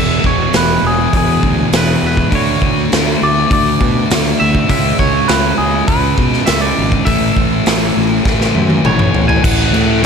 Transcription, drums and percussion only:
0.24 kick
0.53 snare, open hi-hat
1.13 kick, open hi-hat
1.43 kick
1.73 snare, open hi-hat
2.17 kick
2.32 kick, open hi-hat
2.62 kick
2.92 snare, open hi-hat
3.51 kick, open hi-hat
3.81 kick
4.11 snare, open hi-hat
4.55 kick
4.69 kick, open hi-hat
4.99 kick
5.28 snare, open hi-hat
5.88 kick, open hi-hat
6.18 kick
6.33 snare
6.46 snare, open hi-hat
6.92 kick
7.06 kick, open hi-hat
7.37 kick
7.66 snare, open hi-hat
8.25 kick, snare
8.41 snare
8.55 high tom
8.70 high tom
8.85 mid tom
8.99 mid tom
9.14 floor tom
9.29 floor tom
9.44 kick, crash
9.74 crash

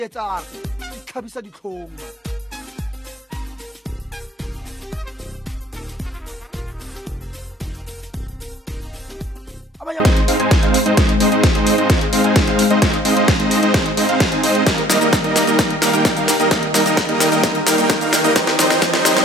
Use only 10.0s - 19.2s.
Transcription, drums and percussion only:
10.05 kick, snare, closed hi-hat
10.17 closed hi-hat
10.28 open hi-hat
10.40 closed hi-hat
10.51 kick, snare, closed hi-hat
10.63 closed hi-hat
10.74 open hi-hat
10.86 closed hi-hat
10.97 kick, snare, closed hi-hat
11.09 closed hi-hat
11.20 open hi-hat
11.32 closed hi-hat
11.44 kick, snare, closed hi-hat
11.55 closed hi-hat
11.67 open hi-hat
11.78 closed hi-hat
11.90 kick, snare, closed hi-hat
12.01 closed hi-hat
12.13 open hi-hat
12.24 closed hi-hat
12.36 kick, snare, closed hi-hat
12.47 closed hi-hat
12.59 open hi-hat
12.70 closed hi-hat
12.82 kick, snare, closed hi-hat
12.94 closed hi-hat
13.05 open hi-hat
13.17 closed hi-hat
13.28 kick, snare, closed hi-hat
13.40 closed hi-hat
13.51 open hi-hat
13.63 closed hi-hat
13.74 kick, snare, closed hi-hat
13.86 closed hi-hat
13.97 open hi-hat
14.09 closed hi-hat
14.20 kick, snare, closed hi-hat
14.32 closed hi-hat
14.43 open hi-hat
14.55 closed hi-hat
14.67 kick, snare, closed hi-hat, cabasa
14.78 closed hi-hat
14.90 snare, open hi-hat, cabasa
15.01 closed hi-hat, cabasa
15.13 kick, snare, closed hi-hat, cabasa
15.24 closed hi-hat
15.36 snare, open hi-hat, cabasa
15.47 closed hi-hat, cabasa
15.59 kick, snare, closed hi-hat, cabasa
15.70 closed hi-hat
15.82 snare, open hi-hat, cabasa
15.93 closed hi-hat, cabasa
16.05 kick, snare, closed hi-hat, cabasa
16.17 closed hi-hat, cabasa
16.28 snare, open hi-hat, cabasa
16.40 closed hi-hat, cabasa
16.51 kick, snare, closed hi-hat, cabasa
16.63 closed hi-hat
16.74 snare, open hi-hat, cabasa
16.86 closed hi-hat, cabasa
16.97 kick, snare, closed hi-hat, cabasa
17.09 closed hi-hat
17.20 snare, open hi-hat, cabasa
17.32 closed hi-hat, cabasa
17.43 kick, snare, closed hi-hat, cabasa
17.55 closed hi-hat
17.67 snare, open hi-hat, cabasa
17.78 closed hi-hat, cabasa
17.90 kick, snare, closed hi-hat, cabasa
18.01 closed hi-hat, cabasa
18.13 snare, open hi-hat, cabasa
18.24 closed hi-hat, cabasa
18.36 kick, snare, closed hi-hat, cabasa
18.47 snare, closed hi-hat
18.59 snare, open hi-hat, cabasa
18.70 snare, closed hi-hat, cabasa
18.82 kick, snare, closed hi-hat, cabasa
18.94 snare, closed hi-hat
19.05 snare, open hi-hat, cabasa
19.17 snare, closed hi-hat, cabasa

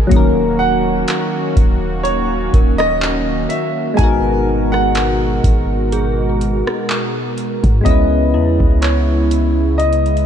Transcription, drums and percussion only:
0.11 kick, closed hi-hat
1.08 clap, closed hi-hat
1.57 kick, closed hi-hat
2.05 closed hi-hat
2.54 kick, closed hi-hat
2.80 cross-stick
3.02 clap
3.50 closed hi-hat
3.99 kick, closed hi-hat
4.74 cross-stick
4.95 clap, closed hi-hat
5.44 kick, closed hi-hat
5.92 closed hi-hat
6.41 closed hi-hat
6.67 cross-stick
6.90 clap
7.38 closed hi-hat
7.64 kick, closed hi-hat
7.86 kick, closed hi-hat
8.60 kick
8.82 clap, closed hi-hat
9.31 closed hi-hat
9.80 closed hi-hat
9.93 closed hi-hat
10.06 closed hi-hat
10.17 closed hi-hat

